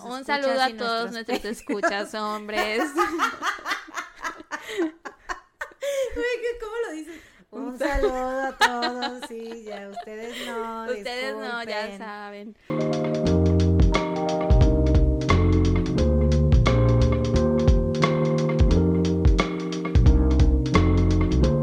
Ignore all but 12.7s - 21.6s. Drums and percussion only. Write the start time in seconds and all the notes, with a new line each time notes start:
12.80 closed hi-hat
12.93 closed hi-hat
13.14 closed hi-hat
13.27 closed hi-hat
13.46 closed hi-hat
13.60 closed hi-hat
13.80 kick, closed hi-hat
13.94 cross-stick, closed hi-hat
14.16 closed hi-hat
14.29 closed hi-hat
14.50 kick, closed hi-hat
14.61 kick, closed hi-hat
14.87 closed hi-hat
14.95 kick, closed hi-hat
15.21 closed hi-hat
15.29 cross-stick, closed hi-hat
15.53 closed hi-hat
15.65 closed hi-hat
15.86 closed hi-hat
15.98 closed hi-hat
16.32 closed hi-hat
16.52 kick, closed hi-hat
16.66 cross-stick, closed hi-hat
16.89 closed hi-hat
17.01 closed hi-hat
17.24 closed hi-hat
17.36 closed hi-hat
17.59 closed hi-hat
17.68 kick, closed hi-hat
17.95 closed hi-hat
18.02 cross-stick, closed hi-hat
18.25 closed hi-hat
18.38 closed hi-hat
18.59 kick, closed hi-hat
18.71 closed hi-hat
19.05 closed hi-hat
19.25 kick, closed hi-hat
19.39 cross-stick, closed hi-hat
19.60 closed hi-hat
19.73 closed hi-hat
19.95 kick, closed hi-hat
20.06 kick, closed hi-hat
20.31 closed hi-hat
20.40 kick, closed hi-hat
20.66 closed hi-hat
20.74 cross-stick, closed hi-hat
20.98 closed hi-hat
21.11 closed hi-hat
21.32 closed hi-hat
21.44 closed hi-hat